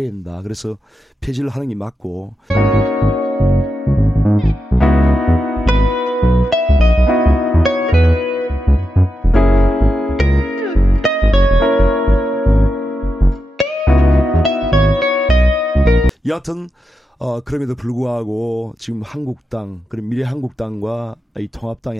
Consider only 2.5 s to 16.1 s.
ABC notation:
X:1
M:4/4
L:1/16
Q:"Swing 16ths" 1/4=106
K:C#dor
V:1 name="Clean electric guitar"
c12- c2 z2 | z6 B6 e2 d2- | d4 c3/2 A/2 B4 z6 | z6 A4 z2 d2 c2- |
c12 z2 d2- | d4 e2 c2 c2 d4 A2 |]
V:2 name="Grand piano"
[A,CDF]16 | [B,DEF]16 | [B,DEF]16 | [A,CEG]16 |
[A,CEA]12 z4 | [B,DEF]16 |]
V:3 name="Analog synth bass" clef=bass
G,,, G,,, z G,,, z2 F,,,2 z C,, G,,, G,,, G,, G,,, z B,,, | C,,3 E,, z G,,, G,,,2 z2 B,,,2 z C,, A,,, B,,, | z C,, z E,, z2 E,,2 z2 C,, C,, F,, F,, z E,,, | F,,,3 G,,, z C,, C,,2 z2 F,,,2 z G,,, F,,, E,,, |
z F,,, z G,,, z2 G,,,2 z2 F,,, F,,, z4 | C,,3 E,, z G,,, G,,,2 z2 B,,,2 z C,, A,,, B,,, |]